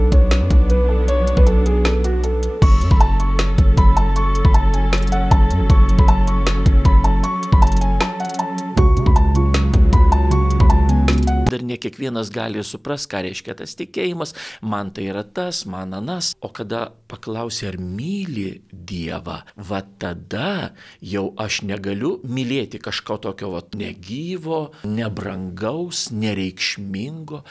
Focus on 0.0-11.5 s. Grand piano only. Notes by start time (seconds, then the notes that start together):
0.12 C#5
0.70 B4
0.89 A4
1.08 C#5
1.37 B4
1.46 A4
1.66 G#4
1.85 A4
2.04 F#4
2.24 A4
2.62 C#6
2.91 B5
3.00 A5
3.20 C#6
3.78 B5
3.97 A5
4.16 C#6
4.45 B5
4.54 A5
4.74 G#5
5.12 F#5
5.31 A5
5.70 C#6
5.99 B5
6.08 A5
6.27 C#6
6.85 B5
7.04 A5
7.23 C#6
7.53 B5
7.62 A5
7.81 G#5
8.01 A5
8.20 F#5
8.39 A5
8.78 C#6
9.06 B5
9.16 A5
9.35 C#6
9.93 B5
10.12 A5
10.31 C#6
10.60 B5
10.70 A5
10.89 G#5
11.27 F#5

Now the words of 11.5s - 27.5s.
dar ne kiekvienas gali suprasti, ką reiškia tas tikėjimas, man tai yra tas, man anas. O kada paklausi, ar myli Dievą, va tada jau aš negaliu mylėti kažko tokio va, negyvo, nebrangaus, nereikšmingo,